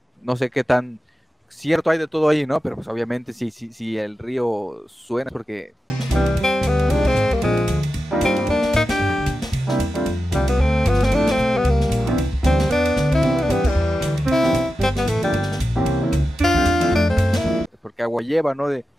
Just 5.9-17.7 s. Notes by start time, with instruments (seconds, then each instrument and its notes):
Already playing: upright bass C3
5.99 snare
6.09 upright bass C2, grand piano E3 B3 C4 D4 G4, hi-hat pedal, ride
6.14 alto saxophone E3, tenor saxophone G3
6.26 ride
6.35 upright bass E2, ride
6.40 alto saxophone G3, tenor saxophone C4
6.61 upright bass D2, hi-hat pedal, ride
6.66 alto saxophone G3, tenor saxophone B3
6.79 ride
6.88 upright bass C2, grand piano F3 G#3 C4 D#4 G4, alto saxophone G#3, tenor saxophone D4, ride
7.05 alto saxophone G#3, tenor saxophone C4, kick, crash
7.15 upright bass G#1, hi-hat pedal
7.30 alto saxophone G3, tenor saxophone A#3, muted upright bass stroke, kick, ride
7.42 upright bass A#1, alto saxophone F3, grand piano G#3 A#3 C4 D4 F4, tenor saxophone G#3, ride
7.57 ride
7.68 upright bass D2, hi-hat pedal, ride
7.83 ride
7.94 upright bass D#2, ride
8.11 grand piano G3 A#3 D4 D#4 F4
8.21 upright bass G2, alto saxophone G3, hi-hat pedal, ride
8.25 tenor saxophone C4
8.36 grand piano G3 A#3 D4 D#4 G4, ride
8.47 upright bass F2, alto saxophone A#3, tenor saxophone D4, ride
8.62 muted upright bass stroke, snare
8.73 upright bass A2, alto saxophone A#3, tenor saxophone D#4, hi-hat pedal, ride
8.89 alto saxophone D4, tenor saxophone G4, muted upright bass stroke, snare, ride
8.99 upright bass G2
9.09 upright bass F2
9.18 upright bass D2
9.26 upright bass A#2, hi-hat pedal, ride
9.42 muted upright bass stroke, snare, ride
9.52 upright bass C3, ride
9.67 grand piano G3 A#3 C4 D4 E4, snare
9.79 upright bass E2, hi-hat pedal, ride
9.94 grand piano G3 A3 C4 D4 F4, ride
10.06 upright bass F2, ride
10.31 upright bass C2, alto saxophone D3, grand piano G3 A3 C4 D4 F4, tenor saxophone G3, hi-hat pedal, ride
10.48 alto saxophone G3, tenor saxophone B3, ride
10.58 upright bass D2, alto saxophone A3, tenor saxophone C4
10.84 upright bass G1, alto saxophone F3, hi-hat pedal, ride
10.89 tenor saxophone B3
10.94 snare
11.00 alto saxophone A3, tenor saxophone C4, snare, ride
11.11 upright bass A1, grand piano F3 A3 C4 D4 E4, tenor saxophone D4, ride
11.15 alto saxophone A3
11.27 alto saxophone A3, tenor saxophone C4, snare, ride
11.38 upright bass B1, hi-hat pedal
11.54 alto saxophone G3, tenor saxophone B3
11.64 upright bass C#2, alto saxophone G3, ride
11.70 tenor saxophone A#3
11.80 snare
11.89 upright bass A#1, hi-hat pedal, ride
12.06 grand piano E3 B3 C4 D4 E4, ride
12.17 upright bass C2, ride
12.32 muted upright bass stroke, kick
12.43 upright bass D2, grand piano E3 B3 C4 D4 G4, alto saxophone G3, tenor saxophone C4, hi-hat pedal, ride
12.59 snare, ride
12.69 upright bass E2, alto saxophone B3, tenor saxophone D4, ride
12.85 ride
12.96 upright bass D2, snare, hi-hat pedal
13.11 alto saxophone C4, tenor saxophone E4, kick, ride
13.22 upright bass C2, grand piano E3 B3 C4 D4 G4, ride
13.36 alto saxophone B3, ride
13.42 tenor saxophone D4
13.48 upright bass G2, grand piano E3 B3 C4 D4 G4, alto saxophone G3, hi-hat pedal, ride
13.52 tenor saxophone B3
13.64 alto saxophone E3, tenor saxophone G3, muted upright bass stroke, kick, crash
13.75 upright bass E2
14.01 upright bass D2, hi-hat pedal, ride
14.17 ride
14.26 upright bass C2, alto saxophone C4, ride
14.31 tenor saxophone E4
14.42 grand piano E3 B3 C4 D4 G4, snare
14.53 upright bass B1, hi-hat pedal, ride
14.68 muted upright bass stroke
14.79 upright bass G1, alto saxophone G3, ride
14.83 tenor saxophone C4
14.95 alto saxophone G3, tenor saxophone B3, snare, ride
15.05 upright bass A1, alto saxophone E3, tenor saxophone A3, hi-hat pedal, ride
15.22 alto saxophone D3, grand piano F3 A3 A#3 D4 G4, tenor saxophone G3, muted upright bass stroke, ride
15.32 upright bass G1, ride
15.42 snare
15.52 snare
15.59 upright bass A#1, hi-hat pedal, ride
15.76 grand piano E3 A#3 C4 C#4 G4
15.85 upright bass C2, ride
16.01 grand piano E3 A#3 C4 C#4 E4
16.12 upright bass C#2, hi-hat pedal, ride
16.28 muted upright bass stroke
16.39 upright bass F2, alto saxophone D4, ride
16.44 tenor saxophone F4
16.54 grand piano F3 A3 C4 D4 G4, kick
16.65 upright bass E2, hi-hat pedal, ride
16.80 grand piano F3 A3 C4 D4 E4, ride
16.91 upright bass F2, alto saxophone A3
16.95 tenor saxophone D4
17.09 alto saxophone A3, tenor saxophone C4
17.17 upright bass F#2, hi-hat pedal, ride
17.33 alto saxophone A#3, tenor saxophone E4, snare, ride
17.44 upright bass F2, grand piano F3 G#3 A#3 D4 E4
17.60 muted upright bass stroke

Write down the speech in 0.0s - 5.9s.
no sé qué tan cierto hay de todo ahí, ¿no? Pero pues obviamente si, si, si el río suena es porque,